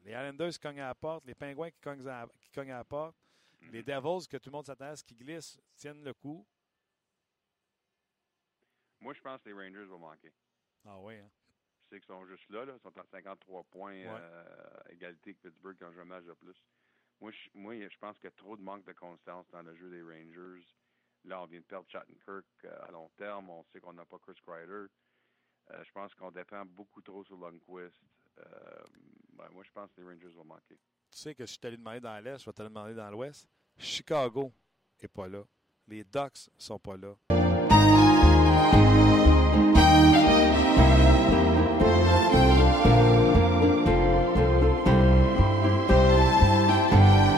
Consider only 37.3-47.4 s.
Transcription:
37.30 37.52 F2 medium
37.30 37.69 F3 soft
37.30 37.45 A#3 medium
37.30 37.70 A#3 soft
37.30 37.70 D4 soft
37.30 37.70 A#4 medium
37.30 37.45 D5 medium
37.70 38.04 G#1 medium
37.70 38.22 G#2 medium
37.70 38.73 D#3 medium
37.70 38.21 G#3 medium
37.70 38.22 C4 medium
37.70 37.97 D#4 medium
37.70 38.22 D#4 medium
37.70 39.73 G#4 medium
37.70 38.22 G#4 medium
37.70 40.74 D#5 medium
37.70 37.96 A#5 loud
37.70 39.73 C6 medium
37.96 38.42 F4 medium
37.96 38.42 G#5 medium
38.22 38.56 D#2 medium
38.22 38.72 G#3 medium
38.22 38.72 C4 soft
38.22 38.73 D#4 medium
38.22 38.72 G#4 soft
38.43 38.73 D#4 medium
38.43 38.49 F4 soft
38.43 38.50 G#5 medium
38.48 38.73 G5 medium
38.72 39.06 G#1 loud
38.72 39.24 G#2 medium
38.72 39.25 D#3 medium
38.72 39.24 G#3 medium
38.72 39.50 C4 medium
38.72 39.25 C4 medium
38.72 39.25 D#4 loud
38.72 39.25 G#4 medium
38.72 39.50 D#5 medium
39.25 39.58 D2 medium
39.25 39.51 G#3 medium
39.25 39.52 C4 soft
39.25 39.52 D#4 medium
39.25 39.51 G#4 medium
39.53 39.76 G#3 medium
39.53 39.76 C4 soft
39.53 39.76 D#4 medium
39.53 39.76 G#4 medium
39.74 40.08 D#2 loud
39.74 40.26 D#3 medium
39.74 40.25 G3 medium
39.74 40.26 A#3 medium
39.74 40.14 D#4 medium
39.74 40.26 D#4 medium
39.74 40.76 G4 medium
39.74 40.26 G4 medium
39.74 40.11 G5 loud
39.74 41.78 A#5 medium
40.12 40.22 D4 medium
40.12 40.26 F5 loud
40.22 40.52 G3 soft
40.22 40.48 A#3 medium
40.22 40.50 D#5 medium
40.27 40.60 D2 medium
40.27 40.53 A#3 soft
40.27 40.53 D#4 medium
40.27 40.53 G4 medium
40.49 41.50 C4 medium
40.49 41.51 E5 medium
40.54 40.77 A#3 soft
40.54 40.78 D#4 soft
40.54 40.78 G4 medium
40.77 41.10 C2 loud
40.77 41.29 C3 medium
40.77 41.29 G3 medium
40.77 41.30 A#3 medium
40.77 41.79 E4 medium
40.77 41.30 E4 medium
40.77 41.30 G4 medium
40.77 41.80 C5 medium
41.29 41.62 E2 medium
41.29 41.56 G3 soft
41.29 41.57 A#3 medium
41.29 41.57 E4 medium
41.29 41.56 G4 medium
41.57 41.79 A#3 soft
41.57 41.80 E4 soft
41.57 41.81 G4 medium
41.79 42.15 F2 medium
41.79 42.31 F3 medium
41.79 42.08 A3 medium
41.79 42.32 C4 medium
41.79 42.33 F4 medium
41.79 42.82 A4 medium
41.79 42.32 A4 medium
41.79 42.06 C5 medium
41.79 44.83 F5 medium
41.79 42.82 C6 medium
42.06 42.29 F4 medium
42.06 42.33 A5 medium
42.30 42.67 C2 medium
42.30 42.59 F3 soft
42.30 42.59 C4 medium
42.30 42.59 C4 soft
42.30 42.59 F4 soft
42.30 42.57 A4 soft
42.30 42.57 G5 medium
42.57 42.84 C4 soft
42.57 43.34 D4 medium
42.57 42.84 F4 soft
42.57 42.84 A4 soft
42.57 43.34 F5 medium
42.84 43.18 A#1 loud
42.84 43.35 A#2 medium
42.84 43.35 D3 medium
42.84 43.33 F3 medium
42.84 43.34 A#3 medium
42.84 43.34 D4 medium
42.84 43.84 A#4 medium
42.84 43.35 A#4 medium
42.84 43.84 D6 medium
43.34 43.68 F2 medium
43.34 43.61 F3 medium
43.34 43.61 A#3 medium
43.34 43.61 D4 medium
43.34 43.61 A#4 medium
43.62 43.85 F3 soft
43.62 43.86 A#3 soft
43.62 43.86 D4 medium
43.62 43.86 A#4 medium
43.86 44.18 F1 medium
43.86 44.35 F3 medium
43.86 44.36 C4 medium
43.86 44.36 F4 medium
43.86 44.86 A4 medium
43.86 44.37 A4 medium
43.86 46.90 C6 medium
44.35 44.68 C2 medium
44.35 44.62 F3 medium
44.35 44.62 C4 medium
44.35 44.61 F4 medium
44.35 44.60 A4 medium
44.62 44.85 C4 soft
44.62 44.87 F4 soft
44.62 44.86 A4 medium
44.85 45.19 C2 loud
44.85 45.37 C3 medium
44.85 45.36 G3 medium
44.85 45.36 C4 medium
44.85 45.37 E4 medium
44.85 47.37 G4 medium
44.85 45.38 G4 loud
44.85 46.90 E5 medium
45.36 45.72 G2 medium
45.36 45.64 G3 medium
45.36 45.64 C4 medium
45.36 45.63 E4 medium
45.36 45.63 G4 medium
45.64 45.88 C4 soft
45.64 45.88 E4 soft
45.64 45.88 G4 soft
45.88 46.24 C2 medium
45.88 46.41 C3 medium
45.88 46.38 G3 medium
45.88 46.19 G3 medium
45.88 46.40 C4 medium
45.88 46.40 E4 medium
45.88 46.40 G4 medium
45.88 46.14 C5 medium
46.14 46.68 E4 medium
46.14 46.66 A5 medium
46.39 46.75 G2 medium
46.39 46.66 G3 soft
46.39 46.67 C4 medium
46.39 46.67 E4 medium
46.39 46.67 G4 soft
46.68 46.92 C4 soft
46.68 46.86 E4 medium
46.68 46.92 E4 soft
46.68 46.91 G4 medium
46.68 46.86 G5 medium
46.86 46.96 F4 soft
46.86 46.92 A5 medium
46.91 47.25 G1 loud
46.91 47.37 G2 medium
46.91 47.37 D3 medium
46.91 47.37 G3 medium
46.91 47.37 B3 medium
46.91 47.37 D4 medium
46.91 47.37 G4 medium
46.91 47.37 D5 soft
46.91 47.37 G5 medium
46.91 47.37 B5 medium

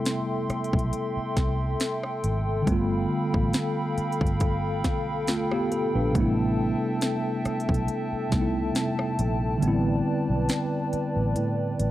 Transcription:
0.00 2.61 C3 medium
0.00 2.62 G3 medium
0.00 2.63 A3 medium
0.00 2.65 B3 medium
0.00 2.66 E4 medium
0.00 9.59 A4 medium
0.00 2.64 E5 medium
0.00 11.91 G5 medium
0.00 2.64 C6 loud
0.05 snare loud
0.05 closed hi-hat medium
0.50 muted fingered electric bass stroke soft
0.50 cross-stick medium
0.50 closed hi-hat soft
0.64 closed hi-hat soft
0.73 0.91 B1 medium
0.73 kick loud
0.79 closed hi-hat soft
0.93 closed hi-hat medium
1.17 muted fingered electric bass stroke soft
1.37 1.74 C2 medium
1.37 kick medium
1.37 snare medium
1.37 closed hi-hat medium
1.80 snare loud
1.80 closed hi-hat medium
2.03 cross-stick medium
2.24 2.61 G#1 medium
2.24 closed hi-hat medium
2.62 6.08 D3 medium
2.62 6.10 G3 medium
2.67 3.05 G1 loud
2.67 5.24 A3 medium
2.67 5.25 B3 medium
2.67 6.12 F5 medium
2.67 6.11 B5 medium
2.67 kick loud
2.67 closed hi-hat medium
2.72 5.26 F4 medium
3.34 3.51 A1 medium
3.34 kick medium
3.53 snare loud
3.53 closed hi-hat medium
3.98 muted fingered electric bass stroke medium
3.98 closed hi-hat soft
4.12 closed hi-hat soft
4.21 4.85 G1 medium
4.21 kick loud
4.26 closed hi-hat soft
4.40 kick medium
4.40 closed hi-hat medium
4.84 5.28 B1 medium
4.84 kick medium
4.84 snare medium
4.84 closed hi-hat medium
5.27 5.66 D2 loud
5.27 5.51 A3 medium
5.27 5.51 F4 medium
5.27 snare loud
5.27 closed hi-hat medium
5.51 5.71 B3 medium
5.51 5.71 G4 medium
5.51 cross-stick medium
5.72 5.94 A4 medium
5.72 closed hi-hat medium
5.95 6.12 A#1 medium
5.95 6.37 D4 medium
5.95 6.36 B4 medium
6.10 8.26 C3 medium
6.10 8.27 G3 medium
6.15 6.73 A1 loud
6.15 8.28 A3 medium
6.15 8.30 B3 medium
6.15 9.59 E5 medium
6.15 11.91 A5 medium
6.15 kick loud
6.15 closed hi-hat medium
6.20 8.31 E4 medium
7.01 snare loud
7.01 closed hi-hat medium
7.45 muted fingered electric bass stroke soft
7.45 cross-stick medium
7.45 closed hi-hat soft
7.60 closed hi-hat soft
7.69 7.86 B1 medium
7.69 kick loud
7.74 closed hi-hat soft
7.88 closed hi-hat medium
8.13 muted fingered electric bass stroke soft
8.30 8.70 C2 medium
8.30 9.62 C3 medium
8.30 9.59 G3 medium
8.30 9.63 A3 medium
8.30 9.62 B3 medium
8.30 kick medium
8.30 snare medium
8.30 closed hi-hat medium
8.35 8.41 D#4 medium
8.41 9.67 E4 medium
8.75 snare loud
8.75 closed hi-hat medium
8.99 cross-stick medium
9.19 9.57 A#1 medium
9.19 closed hi-hat medium
9.58 11.91 D3 medium
9.58 11.91 G3 medium
9.62 10.00 A1 loud
9.62 11.91 B3 medium
9.62 11.91 C4 medium
9.62 11.91 B4 medium
9.62 11.91 D5 medium
9.62 closed hi-hat medium
9.68 11.91 E4 medium
10.30 10.47 B1 medium
10.49 snare loud
10.49 closed hi-hat medium
10.93 muted fingered electric bass stroke soft
10.93 closed hi-hat medium
11.16 11.34 A1 medium
11.36 11.74 A2 loud
11.36 closed hi-hat medium
11.80 11.91 A1 medium
11.80 closed hi-hat medium

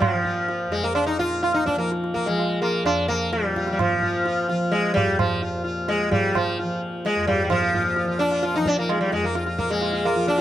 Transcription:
0.00 0.66 F2 medium
0.00 1.19 A#2 medium
0.00 0.11 F3 medium
0.00 0.74 F3 medium
0.00 tabla na loud
0.00 tabla ge medium
0.11 1.76 F3 medium
0.24 0.47 F4 soft
0.24 tabla ge medium
0.48 0.71 F4 soft
0.48 tabla te medium
0.67 2.83 F2 medium
0.72 0.85 G#3 medium
0.72 tabla te medium
0.83 0.95 A#3 medium
0.95 1.06 D4 medium
0.95 tabla na medium
1.06 1.19 D#4 medium
1.19 3.39 A#2 medium
1.19 1.41 F4 loud
1.19 tabla ke medium
1.43 1.54 F4 medium
1.43 tabla na medium
1.54 1.66 D#4 medium
1.66 1.78 D4 medium
1.66 tabla ke medium
1.76 2.29 F3 medium
1.76 1.90 A#3 medium
1.76 tabla te medium
1.92 tabla te medium
2.04 tabla te medium
2.14 2.26 A#3 medium
2.14 tabla ke medium
2.26 3.94 F3 medium
2.26 2.61 G#3 medium
2.26 tabla te medium
2.39 tabla tin medium
2.62 2.85 A#3 medium
2.62 tabla na medium
2.83 5.04 F2 medium
2.83 3.07 D4 medium
2.83 tabla na medium
3.08 3.30 A#3 loud
3.08 tabla ke medium
3.33 3.71 G3 medium
3.33 tabla te medium
3.40 5.55 A#2 medium
3.44 tabla te medium
3.56 3.78 F4 soft
3.56 tabla ke medium
3.67 tabla te medium
3.72 3.79 G3 medium
3.79 4.46 F3 medium
3.79 tabla na loud
3.79 tabla ge medium
3.94 4.50 F3 medium
4.02 4.24 F4 soft
4.02 tabla ge medium
4.26 4.47 F4 soft
4.26 tabla te medium
4.48 6.09 F3 medium
4.48 4.70 F4 soft
4.48 tabla te medium
4.72 4.93 G#3 medium
4.72 tabla te medium
4.94 5.16 G3 loud
4.94 tabla tin medium
4.94 tabla ge medium
5.04 7.15 F2 medium
5.19 5.40 F3 medium
5.19 tabla na medium
5.19 tabla ge medium
5.42 5.63 F4 soft
5.55 7.48 A#2 medium
5.64 5.86 F4 soft
5.88 6.11 G#3 medium
5.88 tabla te medium
6.09 6.62 F3 medium
6.09 6.35 G3 medium
6.09 tabla tin medium
6.09 tabla ge medium
6.35 6.57 F3 medium
6.35 tabla na medium
6.35 tabla ge medium
6.59 8.04 F3 medium
6.59 6.80 F4 soft
7.05 7.27 G#3 loud
7.05 tabla te medium
7.16 9.11 F2 medium
7.27 7.43 G3 loud
7.27 tabla tin medium
7.27 tabla ge medium
7.44 7.50 G3 medium
7.49 9.62 A#2 medium
7.49 8.16 F3 medium
7.49 7.61 F4 soft
7.49 tabla na loud
7.49 tabla ge medium
7.62 7.73 F4 soft
7.73 7.83 F4 soft
7.73 tabla ge medium
7.84 7.95 F4 soft
7.96 8.06 F4 soft
7.96 tabla te medium
8.04 8.59 F3 medium
8.04 8.29 F4 soft
8.19 8.43 D4 loud
8.19 tabla te medium
8.31 8.42 F4 soft
8.43 8.55 F4 loud
8.43 tabla te medium
8.54 8.67 D#4 loud
8.54 tabla te medium
8.59 10.15 F3 medium
8.66 8.78 D4 loud
8.66 tabla ke medium
8.77 8.90 A#3 medium
8.77 tabla te medium
8.89 9.00 G#3 medium
8.89 tabla na medium
9.01 9.12 G3 medium
9.11 10.41 F2 medium
9.11 9.24 G#3 medium
9.11 tabla te medium
9.24 9.34 A#3 medium
9.35 9.45 F4 soft
9.35 tabla te medium
9.46 9.67 F4 soft
9.46 tabla te medium
9.58 9.70 A#3 medium
9.58 tabla ke medium
9.63 10.41 A#2 medium
9.70 10.05 G#3 medium
9.70 tabla te medium
9.81 9.91 F4 soft
9.81 tabla tin medium
9.93 10.14 F4 soft
10.05 10.28 A#3 medium
10.05 tabla na medium
10.15 10.41 F3 medium
10.15 10.37 F4 soft
10.28 10.41 D4 loud
10.28 tabla te medium

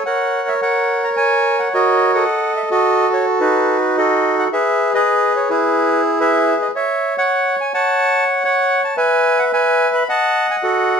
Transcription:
0.06 0.61 A#4 medium
0.06 0.61 C#5 medium
0.06 0.49 F#5 medium
0.48 0.54 E5 medium
0.62 1.68 A#4 medium
0.62 1.15 C#5 medium
0.62 1.04 F#5 medium
1.04 1.10 A#5 medium
1.17 2.24 C#5 medium
1.17 1.59 G#5 loud
1.59 1.73 F#5 medium
1.74 2.25 F#4 medium
1.74 2.25 A#4 medium
1.74 2.12 D#5 medium
2.14 2.69 A4 medium
2.14 2.70 D#5 medium
2.14 2.53 F#5 medium
2.56 2.62 E5 medium
2.71 3.39 F#4 medium
2.71 3.77 A4 medium
2.71 3.09 D#5 medium
3.13 3.25 C#5 medium
3.40 4.47 D#4 medium
3.40 3.96 F#4 medium
3.40 3.97 B4 medium
3.97 4.48 F#4 medium
3.97 4.49 A4 medium
3.97 4.35 D#5 medium
4.39 4.45 F#5 medium
4.53 4.94 G#4 medium
4.53 4.93 B4 medium
4.53 4.91 E5 medium
4.94 5.48 G#4 medium
4.94 5.49 B4 medium
4.94 5.33 D#5 medium
5.36 5.50 C#5 medium
5.50 6.57 E4 medium
5.50 6.19 G#4 medium
5.50 6.01 B4 medium
6.20 6.71 G#4 medium
6.20 6.71 B4 medium
6.20 6.58 E5 medium
6.62 6.68 D#5 medium
6.75 7.16 C#5 medium
6.75 7.14 E5 medium
7.18 7.72 C#5 medium
7.18 7.56 F#5 loud
7.61 7.72 G#5 medium
7.74 8.43 C#5 medium
7.74 8.44 F#5 medium
7.74 8.24 A5 medium
8.44 8.94 C#5 medium
8.44 8.82 F#5 loud
8.85 8.96 A5 medium
8.97 9.52 B4 medium
8.97 9.51 E5 medium
8.97 9.39 G#5 medium
9.39 9.45 F#5 medium
9.53 10.03 B4 medium
9.53 10.03 E5 medium
9.53 9.91 G#5 medium
9.95 10.08 B5 medium
10.09 10.63 D#5 medium
10.09 10.99 F#5 medium
10.09 10.47 A5 loud
10.50 10.56 G#5 medium
10.63 10.99 F#4 medium
10.63 10.99 A4 medium
10.63 10.99 D#5 medium

